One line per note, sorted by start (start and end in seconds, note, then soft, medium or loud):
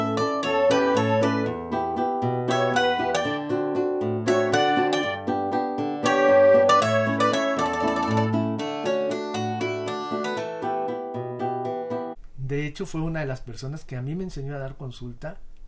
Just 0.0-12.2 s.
0.00 0.18 A2 medium
0.00 0.18 C#4 medium
0.00 0.18 E4 soft
0.00 0.19 A4 medium
0.00 0.17 E5 loud
0.17 0.60 C#4 soft
0.17 0.60 E4 soft
0.17 0.61 A4 medium
0.17 0.42 D5 medium
0.43 0.94 E2 medium
0.43 0.69 A4 medium
0.43 0.68 C#5 medium
0.69 1.11 C#4 medium
0.69 1.11 E4 soft
0.69 0.94 G4 medium
0.69 1.11 A4 medium
0.69 0.97 B4 medium
0.95 1.45 A2 medium
0.95 1.20 A4 medium
0.95 1.20 C#5 medium
1.21 1.42 C#4 soft
1.21 1.42 E4 soft
1.21 1.42 A4 medium
1.21 1.45 B4 medium
1.21 1.46 D5 medium
1.46 1.96 E2 medium
1.72 1.95 B3 medium
1.72 1.96 E4 soft
1.72 1.96 G4 medium
1.96 2.37 B3 soft
1.96 2.38 E4 soft
1.96 2.38 G4 soft
2.22 2.72 B2 medium
2.48 2.89 B3 soft
2.48 2.89 E4 soft
2.48 2.89 G4 medium
2.48 2.72 C#5 medium
2.48 2.73 E5 medium
2.74 3.23 E2 medium
2.74 3.10 B4 medium
2.74 3.14 F#5 medium
2.98 3.19 B3 medium
2.98 3.19 E4 soft
2.98 3.19 G4 medium
3.14 3.37 D5 medium
3.14 3.37 G5 loud
3.25 3.74 D3 medium
3.49 3.73 C4 soft
3.49 3.74 D4 soft
3.49 3.74 F#4 medium
3.75 4.16 C4 soft
3.75 4.16 D4 soft
3.75 4.16 F#4 medium
4.01 4.50 A2 medium
4.26 4.67 C4 soft
4.26 4.67 D4 medium
4.26 4.67 F#4 medium
4.26 4.50 C#5 medium
4.26 4.53 E5 medium
4.52 5.01 D3 medium
4.52 4.87 D5 medium
4.52 4.92 F#5 loud
4.76 4.97 C4 soft
4.76 4.97 D4 soft
4.76 4.97 F#4 medium
4.91 5.14 D5 medium
4.91 5.15 G5 medium
5.03 5.52 G2 medium
5.27 5.50 B3 soft
5.27 5.51 D4 soft
5.27 5.51 G4 medium
5.51 5.93 B3 soft
5.51 5.93 D4 soft
5.51 5.93 G4 medium
5.78 6.28 D3 medium
6.03 6.44 B3 medium
6.03 6.44 D4 soft
6.03 6.63 G4 medium
6.03 6.45 G4 medium
6.03 6.69 C#5 loud
6.28 6.78 G2 medium
6.54 6.75 B3 soft
6.54 6.75 D4 soft
6.54 6.75 G4 medium
6.67 6.79 B4 medium
6.67 6.80 D5 loud
6.80 7.30 A2 medium
6.80 7.16 C#5 medium
6.80 7.17 E5 loud
7.06 7.30 A3 medium
7.06 7.31 C#4 soft
7.06 7.31 E4 medium
7.18 7.30 B4 medium
7.18 7.31 D5 medium
7.31 7.72 A3 soft
7.31 7.72 C#4 soft
7.31 7.73 E4 soft
7.31 7.55 C#5 medium
7.31 7.56 E5 medium
7.57 8.06 E2 medium
7.57 8.29 A4 medium
7.57 7.64 D5 medium
7.66 7.72 D5 medium
7.73 7.79 D5 medium
7.80 8.23 A3 soft
7.80 8.23 C#4 soft
7.80 8.23 E4 medium
7.80 7.87 D5 soft
7.88 7.94 D5 medium
7.96 8.01 D5 soft
8.03 8.09 D5 medium
8.08 8.57 A2 medium
8.08 8.16 D5 medium
8.17 8.24 D5 medium
8.33 8.53 A3 soft
8.33 8.54 C#4 soft
8.33 8.54 E4 medium
8.58 9.08 D3 medium
8.58 8.83 A3 medium
8.83 9.08 A3 soft
8.83 9.09 C#4 medium
8.83 9.08 D4 soft
8.83 9.09 F#4 soft
9.09 9.50 A3 soft
9.09 9.50 D4 soft
9.09 9.34 D4 medium
9.09 9.51 F#4 soft
9.34 9.84 A2 medium
9.34 9.60 F#4 medium
9.60 10.01 A3 soft
9.60 10.01 D4 soft
9.60 9.87 E4 medium
9.60 10.01 F#4 soft
9.86 10.36 D3 medium
9.86 10.22 D4 medium
10.11 10.31 A3 soft
10.11 10.32 D4 soft
10.11 10.32 F#4 soft
10.24 10.36 B3 medium
10.37 10.86 E3 medium
10.37 10.85 A3 medium
10.62 10.87 B3 soft
10.62 10.87 E4 soft
10.62 10.87 G4 soft
10.88 11.29 B3 soft
10.88 11.29 E4 soft
10.88 11.29 G4 soft
11.14 11.64 B2 medium
11.39 11.80 B3 soft
11.39 11.80 E4 soft
11.39 11.81 G4 soft
11.65 12.14 E3 medium
11.90 12.11 B3 soft
11.90 12.11 E4 soft
11.90 12.11 G4 soft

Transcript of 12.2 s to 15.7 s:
De hecho, fue una de las personas que a mí me enseñó a dar consulta